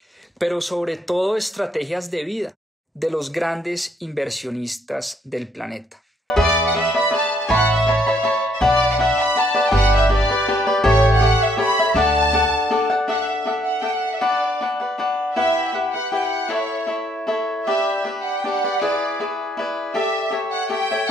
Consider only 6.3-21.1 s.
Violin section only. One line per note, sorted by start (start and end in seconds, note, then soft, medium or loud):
6.41 6.66 D5 loud
6.69 6.76 F#5 medium
6.77 6.94 E5 medium
6.98 7.13 B5 medium
7.17 7.39 A5 medium
7.40 7.42 A5 medium
7.47 7.52 G#5 medium
7.54 7.70 F#5 medium
7.75 7.89 E5 medium
7.91 8.45 C#5 medium
8.54 8.60 E5 soft
8.66 8.91 D5 medium
8.92 8.99 F#5 medium
9.02 9.18 E5 medium
9.20 9.36 B5 medium
9.39 9.65 A5 medium
9.67 9.74 G5 medium
9.75 9.92 F#5 medium
9.95 10.10 E5 medium
10.14 10.68 D5 medium
10.87 11.12 C#5 medium
11.15 11.40 F#5 medium
11.42 11.58 E5 medium
11.60 11.93 B5 medium
11.96 12.86 A5 medium
13.08 13.14 E5 medium
13.13 13.21 F#5 medium
13.22 13.45 E5 medium
13.64 13.81 F#5 medium
13.82 13.92 G5 medium
13.92 14.14 F#5 medium
14.13 14.21 E5 soft
14.21 14.59 D5 medium
15.34 15.70 E5 medium
15.92 16.09 F#5 medium
16.11 16.20 G5 medium
16.23 16.50 F#5 medium
16.52 16.89 C#5 medium
17.65 18.00 E5 medium
18.20 18.39 F#5 medium
18.39 18.50 G5 medium
18.50 18.77 F#5 medium
18.80 19.18 D5 medium
19.95 20.30 E5 medium
20.51 20.68 F#5 medium
20.71 21.06 G5 medium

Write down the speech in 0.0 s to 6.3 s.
pero sobre todo estrategias de vida de los grandes inversionistas del planeta.